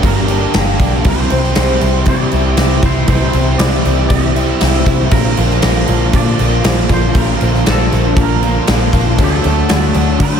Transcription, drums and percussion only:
0.03 kick loud
0.03 crash medium
0.28 crash medium
0.54 snare loud
0.54 crash medium
0.79 kick medium
0.79 crash medium
1.04 kick loud
1.04 crash medium
1.30 crash medium
1.44 snare soft
1.55 snare loud
1.55 crash medium
1.81 crash medium
2.06 kick loud
2.06 crash medium
2.31 crash medium
2.57 snare loud
2.57 crash medium
2.83 kick loud
2.83 crash medium
3.08 kick loud
3.08 crash medium
3.33 crash medium
3.59 snare loud
3.59 crash medium
3.85 snare soft
3.85 crash medium
4.10 kick loud
4.10 crash medium
4.36 crash medium
4.61 snare loud
4.61 crash medium
4.86 kick medium
4.86 crash medium
5.11 kick loud
5.11 crash medium
5.37 crash medium
5.50 snare soft
5.62 snare loud
5.62 crash medium
5.88 crash medium
6.13 kick loud
6.13 crash medium
6.39 crash medium
6.64 snare loud
6.64 crash medium
6.89 kick medium
6.89 crash medium
7.15 kick loud
7.15 crash medium
7.41 crash medium
7.54 snare soft
7.66 snare loud
7.66 crash medium
7.92 snare soft
7.92 crash medium
8.17 kick loud
8.17 crash medium
8.43 crash medium
8.67 snare loud
8.67 crash medium
8.93 kick medium
8.93 crash medium
9.19 kick loud
9.19 crash medium
9.44 crash medium
9.69 snare loud
9.69 crash medium
9.94 crash medium
10.20 kick loud
10.20 crash medium

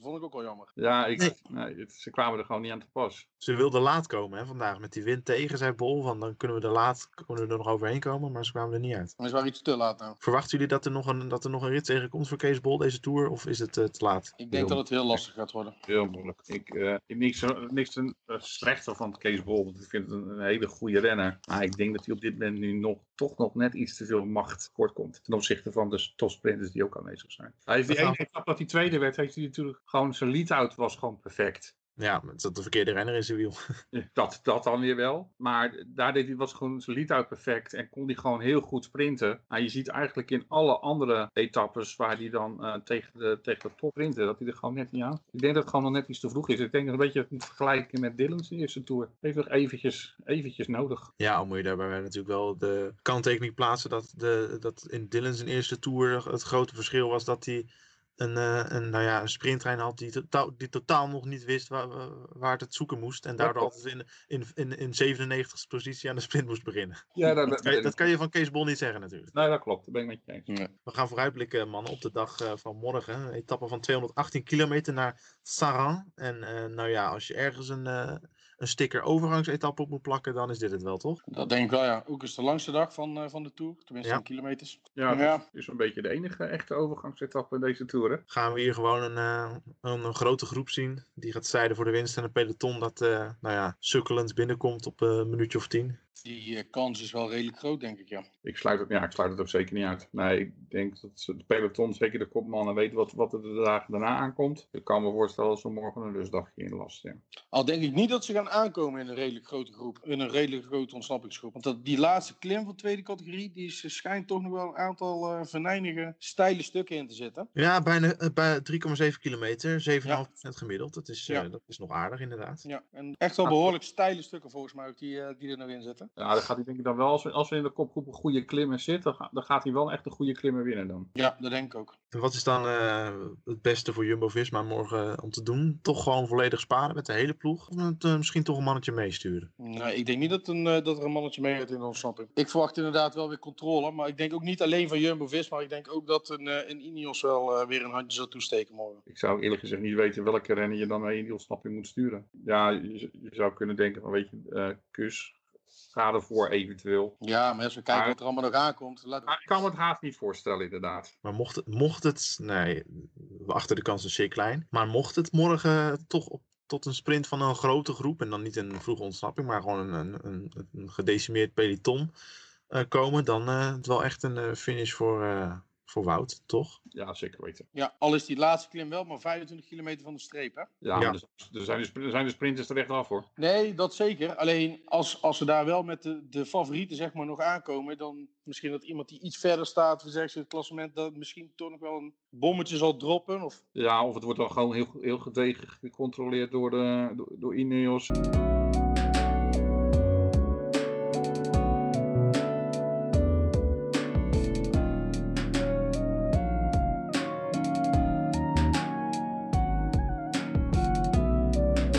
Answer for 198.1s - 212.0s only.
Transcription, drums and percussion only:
198.15 closed hi-hat soft
198.24 closed hi-hat soft
198.33 kick loud
198.33 closed hi-hat medium
198.74 closed hi-hat medium
198.96 snare medium
199.14 snare loud
199.14 closed hi-hat medium
199.53 closed hi-hat medium
199.93 kick medium
199.93 closed hi-hat medium
200.33 kick loud
200.33 closed hi-hat medium
200.73 snare loud
200.73 closed hi-hat medium
201.14 closed hi-hat medium
201.24 closed hi-hat medium
201.35 closed hi-hat soft
201.45 closed hi-hat soft
201.54 kick loud
201.54 closed hi-hat medium
201.94 closed hi-hat medium
202.34 snare loud
202.34 closed hi-hat medium
202.73 closed hi-hat medium
203.13 kick medium
203.13 closed hi-hat medium
203.54 kick loud
203.54 closed hi-hat medium
203.93 snare loud
203.93 closed hi-hat medium
204.15 kick medium
204.33 kick medium
204.33 closed hi-hat medium
204.33 open hi-hat medium
204.44 closed hi-hat medium
204.55 closed hi-hat soft
204.64 closed hi-hat soft
204.73 kick loud
204.73 closed hi-hat medium
205.14 closed hi-hat medium
205.37 snare medium
205.54 snare loud
205.54 closed hi-hat medium
205.93 closed hi-hat medium
206.33 kick loud
206.33 closed hi-hat medium
206.73 kick loud
206.73 closed hi-hat medium
207.13 snare loud
207.13 closed hi-hat medium
207.54 closed hi-hat medium
207.64 closed hi-hat medium
207.75 closed hi-hat soft
207.84 closed hi-hat soft
207.94 kick loud
207.94 closed hi-hat medium
208.34 closed hi-hat medium
208.57 snare medium
208.74 snare loud
208.74 closed hi-hat medium
209.13 closed hi-hat medium
209.53 kick loud
209.53 closed hi-hat medium
209.93 kick loud
209.93 closed hi-hat medium
210.34 snare loud
210.34 closed hi-hat medium
210.55 kick medium
210.73 kick medium
210.73 closed hi-hat medium
210.73 open hi-hat medium
210.84 closed hi-hat medium
210.95 closed hi-hat soft
211.04 closed hi-hat soft
211.14 kick loud
211.14 closed hi-hat medium
211.53 closed hi-hat medium
211.77 snare medium
211.94 snare loud
211.94 closed hi-hat medium

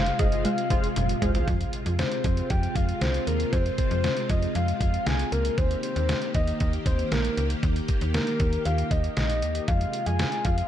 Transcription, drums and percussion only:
0.06 closed hi-hat medium
0.19 kick loud
0.19 closed hi-hat medium
0.32 closed hi-hat medium
0.45 closed hi-hat medium
0.58 closed hi-hat medium
0.70 kick loud
0.70 closed hi-hat medium
0.84 closed hi-hat medium
0.96 closed hi-hat medium
0.96 high tom medium
1.09 closed hi-hat medium
1.22 closed hi-hat medium
1.22 mid tom loud
1.35 closed hi-hat medium
1.35 floor tom loud
1.48 kick loud
1.48 closed hi-hat medium
1.61 closed hi-hat medium
1.73 closed hi-hat medium
1.86 closed hi-hat soft
1.99 snare loud
1.99 closed hi-hat medium
2.12 closed hi-hat medium
2.24 kick loud
2.24 closed hi-hat medium
2.37 closed hi-hat medium
2.50 kick loud
2.50 closed hi-hat medium
2.63 closed hi-hat soft
2.76 kick loud
2.76 closed hi-hat medium
2.89 closed hi-hat medium
3.01 snare loud
3.01 closed hi-hat medium
3.14 closed hi-hat medium
3.27 closed hi-hat medium
3.40 closed hi-hat medium
3.53 kick loud
3.53 closed hi-hat medium
3.66 closed hi-hat soft
3.78 kick medium
3.78 closed hi-hat medium
3.91 closed hi-hat medium
4.04 snare loud
4.04 closed hi-hat medium
4.17 closed hi-hat medium
4.30 kick loud
4.30 closed hi-hat medium
4.43 closed hi-hat medium
4.55 closed hi-hat medium
4.68 closed hi-hat soft
4.81 kick medium
4.81 closed hi-hat medium
4.94 closed hi-hat medium
5.07 snare loud
5.07 closed hi-hat medium
5.19 closed hi-hat medium
5.32 closed hi-hat medium
5.45 closed hi-hat medium
5.58 kick loud
5.58 closed hi-hat medium
5.71 closed hi-hat medium
5.83 closed hi-hat medium
5.96 closed hi-hat soft
6.09 snare loud
6.09 closed hi-hat medium
6.22 closed hi-hat medium
6.34 kick loud
6.34 closed hi-hat medium
6.47 closed hi-hat medium
6.60 kick loud
6.60 closed hi-hat medium
6.73 closed hi-hat soft
6.86 kick medium
6.86 closed hi-hat medium
6.99 closed hi-hat medium
7.12 snare loud
7.12 closed hi-hat medium
7.25 closed hi-hat medium
7.37 closed hi-hat medium
7.50 closed hi-hat medium
7.63 kick loud
7.63 closed hi-hat medium
7.76 closed hi-hat medium
7.88 kick medium
7.88 closed hi-hat medium
8.01 closed hi-hat medium
8.14 snare loud
8.14 closed hi-hat medium
8.27 closed hi-hat medium
8.40 kick loud
8.40 closed hi-hat medium
8.53 closed hi-hat medium
8.65 closed hi-hat medium
8.78 closed hi-hat soft
8.91 kick medium
8.91 closed hi-hat medium
9.04 closed hi-hat medium
9.17 snare loud
9.17 closed hi-hat medium
9.30 closed hi-hat medium
9.42 closed hi-hat medium
9.55 closed hi-hat medium
9.68 kick loud
9.68 closed hi-hat medium
9.81 closed hi-hat medium
9.93 closed hi-hat medium
10.06 closed hi-hat soft
10.19 snare loud
10.19 closed hi-hat medium
10.32 closed hi-hat medium
10.45 kick loud
10.45 closed hi-hat medium
10.58 closed hi-hat medium

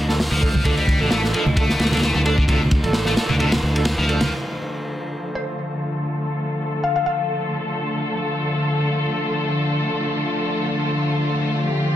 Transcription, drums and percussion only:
0.09 snare soft
0.20 snare loud
0.20 open hi-hat medium
0.43 kick medium
0.43 ride medium
0.54 kick loud
0.54 high conga medium
0.54 low conga medium
0.65 kick medium
0.65 ride medium
0.77 ride soft
0.88 kick loud
0.88 ride medium
1.11 snare loud
1.11 ride medium
1.24 snare soft
1.34 ride medium
1.47 low conga medium
1.57 kick loud
1.57 ride medium
1.70 snare soft
1.79 snare medium
1.79 ride medium
1.85 snare medium
1.85 ride medium
1.91 snare medium
1.91 ride medium
1.91 low conga medium
1.97 snare medium
1.97 ride medium
2.03 snare loud
2.03 ride medium
2.15 high conga medium
2.26 ride medium
2.38 kick medium
2.48 kick loud
2.48 ride medium
2.71 kick medium
2.71 ride medium
2.84 ride soft
2.84 high conga medium
2.93 snare loud
2.93 ride medium
3.06 snare soft
3.17 snare loud
3.17 ride medium
3.29 low conga medium
3.40 ride medium
3.52 snare loud
3.52 ride medium
3.76 ride medium
3.85 snare loud
3.85 ride medium
4.09 ride medium
4.21 snare medium
4.21 ride medium
4.21 high conga medium
4.21 low conga medium

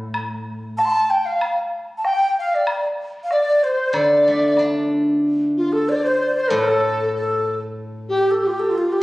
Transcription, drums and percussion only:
0.14 high woodblock medium
0.79 low woodblock soft
1.41 high woodblock medium
2.05 low woodblock soft
2.67 high woodblock medium
3.31 low woodblock soft
3.94 high woodblock medium
4.57 high woodblock soft
4.57 low woodblock soft

